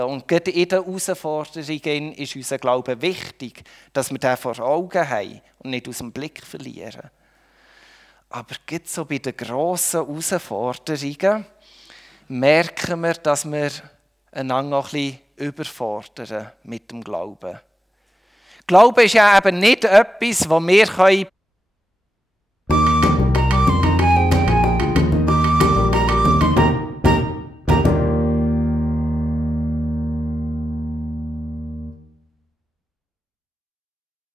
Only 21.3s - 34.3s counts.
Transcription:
22.69 D#2 D#3 D#4 D#5 D6, high bongo, high conga
22.87 high bongo, high conga, high timbale
23.03 G3 G4 A#4, high bongo, high conga, high timbale
23.18 C2 G3 G4 A#4, high bongo
23.35 A#5, high bongo, high conga, high timbale
23.51 G3 G4 A#4 D6, high bongo, high conga, high timbale
23.67 F2 C6, high bongo, low bongo, high conga, low timbale
23.83 D#3 D#4 D#5 A#5, high conga, high timbale
23.99 G#5, high bongo, high conga, high timbale
24.15 G#3 G#4 C5 G5, high bongo, high conga
24.31 G5, high bongo, high conga, high timbale
24.47 A#1 F3 F4 G#4 G#5, high bongo, high conga, high timbale
24.64 G5, high bongo, high conga
24.80 D2 F3 F4 G#4, high bongo, high conga, high timbale
24.95 D#2, high bongo, low bongo, high conga, high timbale
25.12 D#3 D#4 D#5, high conga
25.28 D#3 D#4 D#5 D6, high bongo, high conga
25.44 high bongo, high conga, high timbale
25.60 G3 G4 A#4, high bongo, high conga, high timbale
25.76 A#1 G3 G4 A#4, high bongo
25.93 A#5, high bongo, high conga, high timbale
26.08 G3 G4 A#4 D6, high bongo, high conga, high timbale
26.24 D#2, high bongo, low bongo, high conga, low timbale
26.40 D#3 D#4 D#5 C6, high conga, high timbale
26.56 D#2 D#4 G4 A#4 A#5, high bongo, low conga, high timbale
27.04 D#2 D#4 G4 A#4 A#5, high bongo, low conga, high timbale
27.68 D#2 D#4 G4 A#4 A#5, high bongo, low conga, high timbale
27.84 D#2 D#3 A#3 D4 D#4 F4 G4, low bongo, low conga, low timbale

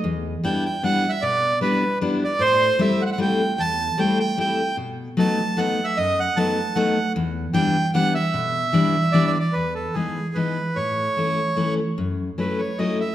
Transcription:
0.04 E2
0.44 G3 B3 D4 E4 G5
0.66 G5
0.83 G3 B3 D4 E4 F#5
1.09 E5
1.22 B2 D5
1.61 G3 B3 D4 E4 B4
2.01 G3 B3 D4 E4
2.24 D5
2.39 A2 C5
2.79 G3 A3 C4 E4 E5
3.02 F#5
3.12 F#5
3.18 G3 A3 C4 E4 G5
3.58 E2 A5
3.98 G3 A3 C4 E4 G5
4.20 G5
4.38 G3 A3 C4 E4 G5
4.77 B2
5.17 F#3 A3 B3 D#4 A5
5.57 F#3 A3 B3 D#4 F#5
5.84 E5
5.97 F#2 D#5
6.20 F#5
6.37 F#3 A3 B3 D#4 A5
6.75 F#3 A3 B3 D#4 F#5
7.16 E2
7.53 E3 G3 B3 D4 G5
7.94 E3 G3 B3 D4 F#5
8.15 E5
8.34 B2
8.73 E3 G3 B3 D4
9.12 E3 G3 B3 D4 D5
9.27 D5
9.40 D5
9.53 E2 B4
9.75 A4
9.94 E3 G#3 B3 D#4 G#4
10.35 E3 G#3 B3 D#4 B4
10.76 A2 C#5
11.17 E3 A3 C#4 E4
11.56 E3 A3 C#4 E4
11.98 F#2
12.38 F#3 A3 C#4 E4 B4
12.59 C#5
12.79 F#3 A3 C#4 E4 D#5
13.00 E5

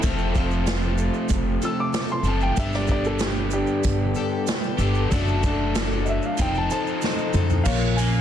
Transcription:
Already playing: E4 A4
0.01 F1 F2 C3 F3 A3 C4 F4 A4, kick, closed hi-hat, shaker
0.05 C4 A4
0.18 shaker
0.35 F4 A4, kick, shaker
0.39 C4
0.51 shaker
0.67 A3 C4 F4 A4, snare, closed hi-hat, shaker
0.82 shaker
0.98 shaker
1.14 shaker
1.29 F1, kick, closed hi-hat, shaker
1.62 C4 F4 A4 E6, shaker
1.80 D6
1.93 A3 C4 F4 A4, snare, closed hi-hat, shaker
2.08 C6, shaker
2.23 F#1 F4 A4, shaker
2.27 F2 C3 F3 A3 C4 A5
2.41 G5, shaker
2.56 G1 G2 D3 G3 B3 D4 G4 A4 E5, kick, closed hi-hat, shaker
2.72 D5, snare, shaker
2.87 D4 G4 A4, kick, shaker
2.92 D5
3.04 A4, shaker
3.19 B3 D4 G4 A4, snare, closed hi-hat, shaker
3.35 shaker
3.51 D4 G4, shaker
3.67 shaker
3.84 G1, kick, closed hi-hat, shaker
4.15 G4 A4, shaker
4.19 D4
4.47 B3 D4 G4 A4, snare, closed hi-hat, shaker
4.63 shaker
4.78 G1 G2 D3 G3 B3 G4 A4, shaker
4.83 D4
4.95 shaker
5.11 F#1 F#3 A3 D4 F#4 A4, kick, closed hi-hat, shaker
5.28 shaker
5.43 D4 F#4 A4, kick, shaker
5.75 A3 D4 F#4 A4, snare, closed hi-hat, shaker
5.91 shaker
6.04 D#5, shaker
6.09 E5
6.22 F5, shaker
6.38 F1 F3 C4 D#4 F4 A4 C5 G5, kick, closed hi-hat, shaker
6.55 A5, shaker
6.70 D#4 A4 C5 A5, shaker
6.87 shaker
7.02 C4 D#4 A4 C5, snare, shaker
7.18 shaker
7.33 F2 D#4 A4 C5, mid tom, shaker
7.50 floor tom, shaker
7.64 A#1 A#2 F3 A#3 C#4 F4 C#5 F5, kick, crash, shaker
7.96 A#3 C#4 F4 C#5 G#5, open hi-hat, shaker

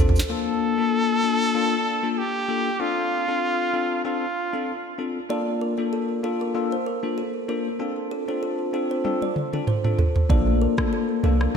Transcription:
0.00 A1 C4 D4 F4 A4
0.09 floor tom
0.16 snare, shaker
0.29 A#3 D4 F4 A4
0.78 A#3 D4 F4 A4
1.23 A#3 D4 F4 A4
1.54 A#3 D4 F4 A4
2.03 A#3 D4 F4 A4
2.11 A4
2.18 G4
2.48 A#3 D4 F4 A4
2.79 C4 D4 F4 A4
3.28 C4 D4 F4 A4
3.73 C4 D4 F4 A4
4.04 C4 D4 F4 A4
4.53 C4 D4 F4 A4
4.98 C4 D4 F4 A4
5.29 A#3 D4 F4 A4 D5
5.61 A#4
5.78 A#3 D4 F4 A4
5.93 A4
6.23 A#3 D4 F4 A4
6.41 A#4
6.54 A#3 D4 F4 A4
6.72 C5
6.86 A#4
7.03 A#3 D4 F4 A4
7.18 A4
7.48 A#3 D4 F4 A4 A#4
7.79 C4 D4 F4 A4
8.11 A4
8.28 C4 D4 F4 A4 C5
8.43 A4
8.73 C4 D4 F4 A4
8.91 C5
9.04 C4 D4 F4 A4, high tom
9.22 D5, high tom
9.36 mid tom
9.53 C4 D4 F4 A4, mid tom
9.67 C5, mid tom
9.84 C4 D4 F4 A4, mid tom
9.98 A4, floor tom
10.16 floor tom
10.29 A#1 A#3 D4 F4 A4 D5, kick, low conga
10.47 high conga
10.62 A#4
10.78 A#3 D4 F4 A4, kick, cross-stick, high conga
10.93 A4
11.23 C2 A#3 D4 F4 A4, high conga, low conga
11.41 A#4, cross-stick

